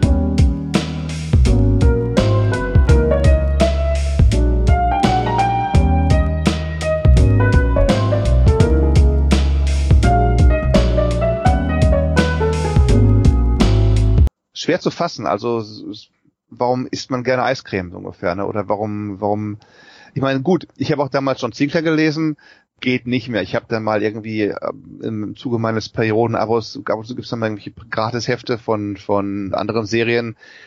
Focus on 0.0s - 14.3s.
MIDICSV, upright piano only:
0, 0, Header, 1, 2, 480
1, 0, Start_track
1, 0, Tempo, 714286
1, 21, Time_signature, 4, 2, 24, 8
1, 9592, End_track
2, 0, Start_track
2, 0, Title_t, "Upright piano"
2, 0, Program_c, 0, 0
2, 22, Note_on_c, 0, 55, 53
2, 24, Note_on_c, 0, 59, 46
2, 28, Note_on_c, 0, 61, 61
2, 715, Note_off_c, 0, 55, 0
2, 715, Note_off_c, 0, 59, 0
2, 717, Note_off_c, 0, 61, 0
2, 980, Note_on_c, 0, 54, 53
2, 983, Note_on_c, 0, 58, 50
2, 985, Note_on_c, 0, 59, 46
2, 988, Note_on_c, 0, 61, 55
2, 1221, Note_on_c, 0, 70, 72
2, 1436, Note_off_c, 0, 54, 0
2, 1438, Note_off_c, 0, 58, 0
2, 1439, Note_off_c, 0, 59, 0
2, 1441, Note_off_c, 0, 61, 0
2, 1444, Note_off_c, 0, 70, 0
2, 1456, Note_on_c, 0, 72, 86
2, 1457, Note_on_c, 0, 54, 55
2, 1461, Note_on_c, 0, 60, 53
2, 1463, Note_on_c, 0, 64, 58
2, 1682, Note_off_c, 0, 72, 0
2, 1691, Note_on_c, 0, 71, 79
2, 1915, Note_off_c, 0, 54, 0
2, 1917, Note_off_c, 0, 60, 0
2, 1918, Note_off_c, 0, 64, 0
2, 1932, Note_on_c, 0, 70, 90
2, 1941, Note_on_c, 0, 52, 55
2, 1943, Note_off_c, 0, 71, 0
2, 1945, Note_on_c, 0, 58, 49
2, 1947, Note_on_c, 0, 63, 65
2, 2090, Note_on_c, 0, 73, 91
2, 2096, Note_off_c, 0, 70, 0
2, 2176, Note_on_c, 0, 75, 96
2, 2181, Note_off_c, 0, 73, 0
2, 2286, Note_off_c, 0, 52, 0
2, 2288, Note_off_c, 0, 58, 0
2, 2289, Note_off_c, 0, 63, 0
2, 2420, Note_on_c, 0, 76, 96
2, 2426, Note_off_c, 0, 75, 0
2, 2644, Note_off_c, 0, 76, 0
2, 2904, Note_on_c, 0, 54, 55
2, 2908, Note_on_c, 0, 56, 48
2, 2912, Note_on_c, 0, 62, 60
2, 3148, Note_on_c, 0, 77, 92
2, 3302, Note_on_c, 0, 79, 87
2, 3303, Note_off_c, 0, 77, 0
2, 3359, Note_off_c, 0, 54, 0
2, 3361, Note_off_c, 0, 56, 0
2, 3363, Note_off_c, 0, 62, 0
2, 3379, Note_on_c, 0, 54, 55
2, 3382, Note_on_c, 0, 56, 52
2, 3385, Note_on_c, 0, 62, 60
2, 3387, Note_off_c, 0, 79, 0
2, 3390, Note_on_c, 0, 78, 101
2, 3537, Note_on_c, 0, 82, 97
2, 3544, Note_off_c, 0, 78, 0
2, 3618, Note_on_c, 0, 79, 111
2, 3624, Note_off_c, 0, 82, 0
2, 3836, Note_off_c, 0, 54, 0
2, 3838, Note_off_c, 0, 56, 0
2, 3839, Note_off_c, 0, 62, 0
2, 3853, Note_on_c, 0, 55, 56
2, 3860, Note_on_c, 0, 59, 51
2, 3862, Note_on_c, 0, 61, 62
2, 4101, Note_on_c, 0, 75, 97
2, 4114, Note_off_c, 0, 79, 0
2, 4202, Note_off_c, 0, 55, 0
2, 4206, Note_off_c, 0, 59, 0
2, 4207, Note_off_c, 0, 61, 0
2, 4554, Note_off_c, 0, 75, 0
2, 4582, Note_on_c, 0, 75, 94
2, 4812, Note_on_c, 0, 54, 52
2, 4814, Note_on_c, 0, 70, 47
2, 4816, Note_on_c, 0, 59, 48
2, 4819, Note_on_c, 0, 61, 56
2, 4972, Note_on_c, 0, 71, 89
2, 4988, Note_off_c, 0, 75, 0
2, 5216, Note_on_c, 0, 73, 78
2, 5221, Note_off_c, 0, 71, 0
2, 5272, Note_off_c, 0, 54, 0
2, 5273, Note_off_c, 0, 70, 0
2, 5274, Note_off_c, 0, 59, 0
2, 5276, Note_off_c, 0, 61, 0
2, 5294, Note_on_c, 0, 54, 54
2, 5295, Note_off_c, 0, 73, 0
2, 5296, Note_on_c, 0, 60, 49
2, 5300, Note_on_c, 0, 72, 86
2, 5301, Note_on_c, 0, 64, 57
2, 5454, Note_on_c, 0, 74, 83
2, 5459, Note_off_c, 0, 72, 0
2, 5678, Note_off_c, 0, 74, 0
2, 5695, Note_on_c, 0, 69, 78
2, 5754, Note_off_c, 0, 54, 0
2, 5755, Note_off_c, 0, 60, 0
2, 5757, Note_off_c, 0, 64, 0
2, 5775, Note_on_c, 0, 52, 56
2, 5781, Note_on_c, 0, 58, 51
2, 5782, Note_on_c, 0, 70, 84
2, 5783, Note_off_c, 0, 69, 0
2, 5785, Note_on_c, 0, 63, 63
2, 5930, Note_on_c, 0, 68, 66
2, 5940, Note_off_c, 0, 70, 0
2, 6156, Note_off_c, 0, 68, 0
2, 6711, Note_off_c, 0, 52, 0
2, 6714, Note_off_c, 0, 58, 0
2, 6716, Note_off_c, 0, 63, 0
2, 6740, Note_on_c, 0, 54, 53
2, 6742, Note_on_c, 0, 77, 91
2, 6744, Note_on_c, 0, 56, 50
2, 6749, Note_on_c, 0, 62, 54
2, 7056, Note_on_c, 0, 75, 91
2, 7071, Note_off_c, 0, 77, 0
2, 7086, Note_off_c, 0, 54, 0
2, 7088, Note_off_c, 0, 56, 0
2, 7090, Note_off_c, 0, 62, 0
2, 7218, Note_on_c, 0, 73, 94
2, 7220, Note_on_c, 0, 54, 55
2, 7223, Note_off_c, 0, 75, 0
2, 7225, Note_on_c, 0, 56, 51
2, 7227, Note_on_c, 0, 62, 61
2, 7254, Note_off_c, 0, 73, 0
2, 7374, Note_on_c, 0, 74, 95
2, 7535, Note_on_c, 0, 76, 95
2, 7542, Note_off_c, 0, 74, 0
2, 7677, Note_off_c, 0, 54, 0
2, 7679, Note_off_c, 0, 56, 0
2, 7680, Note_off_c, 0, 62, 0
2, 7693, Note_on_c, 0, 78, 108
2, 7696, Note_on_c, 0, 55, 58
2, 7702, Note_on_c, 0, 59, 51
2, 7703, Note_off_c, 0, 76, 0
2, 7706, Note_on_c, 0, 61, 58
2, 7855, Note_on_c, 0, 75, 95
2, 7862, Note_off_c, 0, 78, 0
2, 8012, Note_on_c, 0, 73, 89
2, 8023, Note_off_c, 0, 75, 0
2, 8049, Note_off_c, 0, 73, 0
2, 8173, Note_on_c, 0, 71, 90
2, 8334, Note_on_c, 0, 69, 88
2, 8342, Note_off_c, 0, 71, 0
2, 8497, Note_on_c, 0, 68, 92
2, 8503, Note_off_c, 0, 69, 0
2, 8632, Note_off_c, 0, 55, 0
2, 8635, Note_off_c, 0, 59, 0
2, 8636, Note_off_c, 0, 61, 0
2, 8662, Note_on_c, 0, 54, 52
2, 8667, Note_on_c, 0, 58, 50
2, 8668, Note_on_c, 0, 59, 50
2, 8670, Note_on_c, 0, 61, 58
2, 9118, Note_off_c, 0, 54, 0
2, 9120, Note_off_c, 0, 58, 0
2, 9121, Note_off_c, 0, 59, 0
2, 9122, Note_off_c, 0, 61, 0
2, 9134, Note_on_c, 0, 54, 59
2, 9139, Note_on_c, 0, 60, 52
2, 9145, Note_on_c, 0, 64, 59
2, 9192, Note_off_c, 0, 68, 0
2, 9483, Note_off_c, 0, 54, 0
2, 9485, Note_off_c, 0, 60, 0
2, 9488, Note_off_c, 0, 64, 0
2, 9592, End_track
0, 0, End_of_file